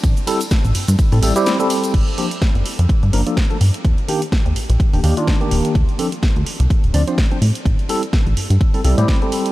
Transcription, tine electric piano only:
X:1
M:4/4
L:1/16
Q:"Swing 16ths" 1/4=126
K:Gm
V:1 name="Tine electric piano"
z2 [G,C=EA] z6 [G,CEA] [G,CEA] [G,CEG]2 [G,CEA]3 | z2 [F,B,DG] z6 z [F,B,DB] [F,B,DA] z [F,B,DA] z2 | z2 [E,B,DG] z6 [E,B,DG] [E,B,DG] [E,B,DF]2 [E,B,DG]3 | z2 [F,CDA] z6 z [F,CDd] [F,CDc] z [F,CDc] z2 |
z2 [G,C=EA] z6 [G,CEA] [G,CEA] [G,CEG]2 [G,CEA]3 |]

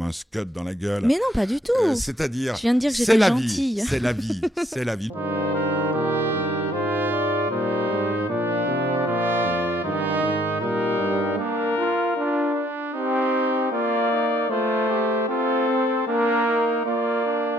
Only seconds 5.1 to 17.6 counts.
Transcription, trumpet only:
X:1
M:4/4
L:1/8
Q:1/4=77
K:Eb
V:1 name="Trumpet"
E B G2 F2 E2 | D2 F2 E2 E2 | D z F D E2 F E | F G F C D E F D |]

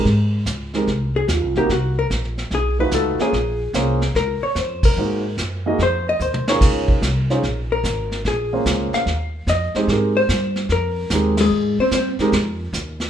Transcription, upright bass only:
X:1
M:4/4
L:1/8
Q:"Swing" 1/4=147
K:Ab
V:1 name="Upright bass" clef=bass
A,,2 D,,2 C,,2 (3E,, C,, A,,, | C,,2 B,,,2 =B,,,2 D,, z | B,,,2 C,,2 D,, z F,,2 | A,,2 _G,,2 F,,2 E,,2 |
D,,2 C,,2 B,,,2 A,,,2 | B,,,2 D,, z E,,2 F,, z | A,,2 G,,2 F,,2 E,,2 | A,, z G,, z F,,2 E,,2 |]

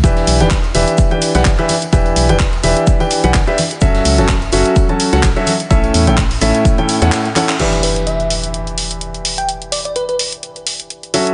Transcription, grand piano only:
X:1
M:4/4
L:1/16
Q:"Swing 16ths" 1/4=127
K:Edor
V:1 name="Grand piano"
[E,DGBe]3 [E,DGBg] z2 [E,DGBe]3 [E,DGBg]2 [E,DGBf] z [E,DGBe] z2 | [E,DGBe]3 [E,DGBg] z2 [E,DGBe]3 [E,DGBg]2 [E,DGBf] z [DGBe] z2 | [F,CFAe]3 [F,CFAa] z2 [F,CFAe]3 [F,CFAa]2 [F,CFAf] z [F,CFAe] z2 | [A,,CEAe]3 [A,,CEAg] z2 [A,,CEAe]3 [A,,CEAg]2 [A,,CEAf]2 z [CEAf] z |
[E,DGBe]16- | [E,DGBe]12- [E,DGBe]2 [F,CFAe]2 |]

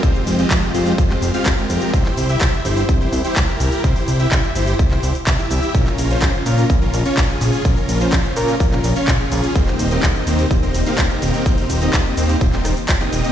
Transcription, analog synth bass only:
X:1
M:4/4
L:1/8
Q:1/4=126
K:Bbdor
V:1 name="Analog synth bass" clef=bass
F,,, F,,, F,,, F,, F,,, F,,, F,,, F,,, | C,, C,, C,, G,,, C,, C,, C,, C,, | C,, C,, C,, G,,, C,, C,, C,, C,, | B,,, B,,, B,,, B,, B,,, B,,, B,,, B,,, |
B,,, B,,, B,,, B,, B,,, B,,, B,,, B,,, | E,,, E,,, E,,, E,, E,,, E,,, E,,, E,,, | E,,, E,,, E,,, E,, E,,, E,,, E,,, E,,, |]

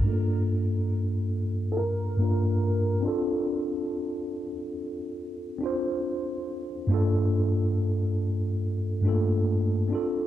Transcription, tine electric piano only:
X:1
M:4/4
L:1/8
Q:"Swing 16ths" 1/4=70
K:Gm
V:1 name="Tine electric piano"
[G,,A,B,DFA]3 z2 [G,,B,DFB]2 [CDFA]- | [CDFA]2 z3 [CDFc]2 z | [G,,B,DFA]3 z2 [G,,A,B,DFA]2 [CDFA] |]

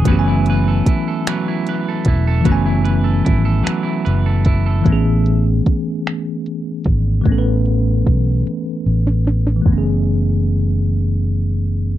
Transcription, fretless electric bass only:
X:1
M:6/8
L:1/8
Q:3/8=50
K:F#m
V:1 name="Fretless electric bass" clef=bass
F,,,2 z3 E,,, | F,,,2 G,,, z F,,,2 | A,,,2 z3 G,,, | A,,,2 B,,, z A,,,2 |
F,,,6 |]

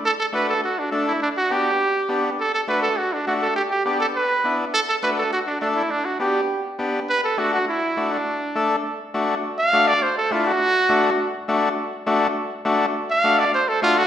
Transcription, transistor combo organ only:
X:1
M:4/4
L:1/8
Q:1/4=204
K:D
V:1 name="Transistor combo organ"
z2 [A,DF] z3 [A,DA] z | z2 [B,DG] z3 [B,DG] z | z2 [A,DF] z3 [A,DF] z | z2 [B,DG] z3 [B,DE] z |
z2 [A,DF] z3 [A,DA] z | z2 [B,DG] z3 [B,DG] z | z2 [A,DF] z3 [A,DF] z | z2 [A,DA] z3 [A,DF] z |
z2 [A,DF] z3 [A,DE] z | z2 [A,DF] z3 [A,DF] z | z2 [A,DF] z3 [A,DF] z | z2 [A,DF] z3 [A,DF] z |]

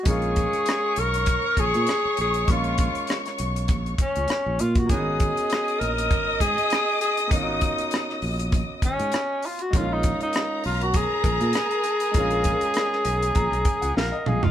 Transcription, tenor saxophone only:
X:1
M:4/4
L:1/16
Q:"Swing 16ths" 1/4=99
K:A#phr
V:1 name="Tenor saxophone"
G6 A4 G4 G2 | E6 z4 C4 E F | G6 A4 G4 G2 | D6 z4 C4 E F |
E D2 D3 E F G8- | G12 A2 G E |]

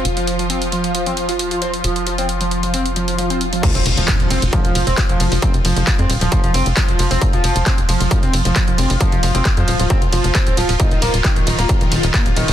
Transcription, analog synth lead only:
X:1
M:4/4
L:1/16
Q:1/4=134
K:Ebdor
V:1 name="Analog synth lead" clef=bass
z F, F, F, C z F, F, F, C z F, F, F, C z | F, F, F, C z F, F, F, C z F, F, F, C z F, | F, C z F, F, F, C z F, F, F, C z F, F, F, | C z F, F, F, C z F, F, F, C z F, F, F, C |
z F, F, F, C z F, F, F, C z F, F, F, C z | F, F, F, C z F, F, F, C z F, F, C C F, F, | E, E, B, z E, E, E, B, z E, E, E, B, z E, E, |]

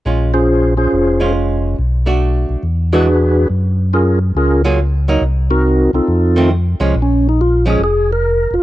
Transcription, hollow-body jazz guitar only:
X:1
M:4/4
L:1/8
Q:"Swing" 1/4=139
K:Bbm
V:1 name="Hollow-body jazz guitar"
[A,DF] z4 [A,DF]3 | z [=A,=D^F]3 z [=E,^G,DF] z2 | z4 z [G,B,FA] z [G,B,E] | z4 z [E,=A,C] z [F,_A,D] |
z3 [F,A,D] z4 |]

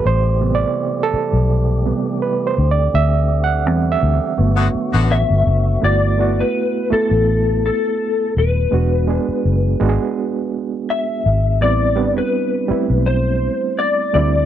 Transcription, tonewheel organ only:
X:1
M:4/4
L:1/8
Q:"Swing 16ths" 1/4=83
K:G
V:1 name="Tonewheel organ"
[A,G]8- | [A,G]4 [F,F]4 | z8 | z8 |
z8 |]
V:2 name="Tonewheel organ" clef=bass
[E,G,]6- [E,G,] [D,C]- | [D,C]4 [D,B,]4 | z8 | z8 |
z8 |]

